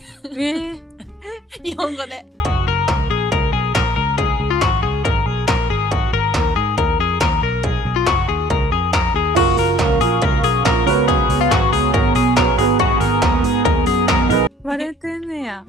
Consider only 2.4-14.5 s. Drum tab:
CC |--------|--------|--------|--------|
HH |x-x-x-x-|x-x-x-x-|x-x-x-x-|x-x-x-x-|
SD |--o---o-|--o---o-|--o---o-|--o---o-|
BD |o-o-o-o-|o-o-o-o-|o-o-o-o-|o-o-o-o-|

CC |x-------|--------|--------|
HH |xoxoxoxo|xoxoxoxo|xoxoxoxo|
SD |--o---o-|--o---o-|--o---o-|
BD |o-o-o-o-|o-o-o-o-|o-o-o-o-|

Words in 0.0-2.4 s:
えー、日本語で。